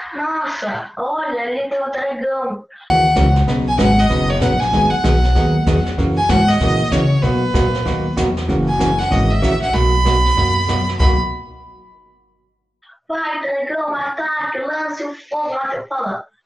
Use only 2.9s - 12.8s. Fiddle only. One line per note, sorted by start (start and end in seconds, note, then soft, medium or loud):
2.90 3.31 F#5 loud
3.68 3.78 G#5 medium
3.79 4.01 F#5 loud
4.00 4.32 D#5 loud
4.30 4.41 C#5 medium
4.42 4.62 F#5 medium
4.60 4.92 G#5 loud
4.91 5.85 F#5 medium
6.18 6.32 G#5 loud
6.30 6.50 F#5 loud
6.49 6.94 D#5 loud
6.92 7.24 C#5 medium
7.23 8.17 B4 medium
8.68 9.00 G#5 medium
8.99 9.14 F#5 medium
9.12 9.32 D#5 medium
9.31 9.62 E5 loud
9.62 9.76 F#5 medium
9.74 10.88 B5 loud
10.99 11.18 B5 medium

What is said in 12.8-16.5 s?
Vai, dragão, ataque, lance o fogo. Você fala,